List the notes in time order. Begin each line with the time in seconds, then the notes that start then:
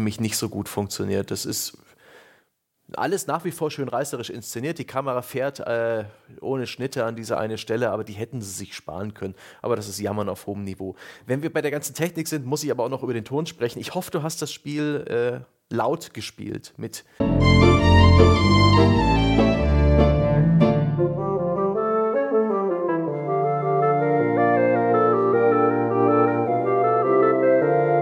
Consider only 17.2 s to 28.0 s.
Already playing: A3
17.24 F1 F2 D4
17.42 C6
17.61 A3 F4 A4 D5 D6
17.80 F1 F2 A#5
17.99 C6
18.18 A3 F4 A4 D5 D6
18.37 G1 G2 A#3 E4 C6
18.76 A#3 E4 G4 E5 A#5
18.97 A1 A2 G3 C#4 A5
19.17 G5
19.37 A3 E4 G4 C#5 E5
19.57 D2 D3 F3 D4 D5
19.99 A3 D4 F4 D5
20.18 A1 D3
20.39 E3
20.59 D3 A3 D4 F4 D5
20.97 F3 F4
21.18 G3 G4
21.37 F3 F4
21.56 G3 G4
21.75 A3 A4
22.13 C#4 C#5
22.32 A3 A4
22.50 G3 G4
22.69 F3 F4
22.88 E3 E4
23.07 D3 F3 D4 F5
23.27 G4
23.44 A4
23.62 G4
23.82 A4
24.01 A#4
24.20 A#2
24.37 D5
24.57 C5
24.75 A#4
24.94 A4
25.14 G4
25.32 A#2 G3 D4 A#4 G5
25.52 A4
25.71 A#4
25.89 G3 D4 G4 G5
26.09 A4
26.27 A#4
26.46 B2 G3 F4 F5
26.64 G4
26.83 A4
27.03 C3 G3 E4 G4 E5
27.22 A4
27.42 C5
27.61 D3 F3 F4 A#4 F5